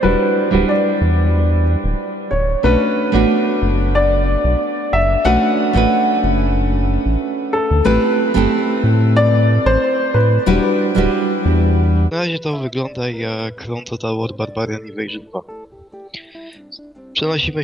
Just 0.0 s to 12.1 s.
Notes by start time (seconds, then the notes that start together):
0.03 E1 G3 D4 E4 F#4 B4
0.51 D1 G3 D4 E4 F#4 B4
0.69 D5
1.01 E2
1.84 D1
2.31 D1 C#5
2.63 B1 A3 C#4 D4 F#4 B4
3.12 A1 A3 B3 D4 F#4 B4
3.62 F#1
3.95 D5
4.44 B1
4.93 F#1 E5
5.25 B1 A3 C#4 D4 F#4 B4 F#5
5.73 A1 A3 C#4 D4 F#4 B4
6.24 F#1
7.06 A1
7.53 A4
7.71 D2
7.85 A1 A3 C4 E4 G4 B4
8.34 G1 A3 C4 E4 G4 A4
8.84 A2
9.17 D5
9.66 A1 C5
10.14 A2 B4
10.46 E1 G3 D4 E4 F#4 B4
10.95 D1 G3 D4 E4 F#4 B4
11.45 E2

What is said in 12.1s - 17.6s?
na razie to wygląda jak Clone Total War Barbarian Invasion 2. Przenosimy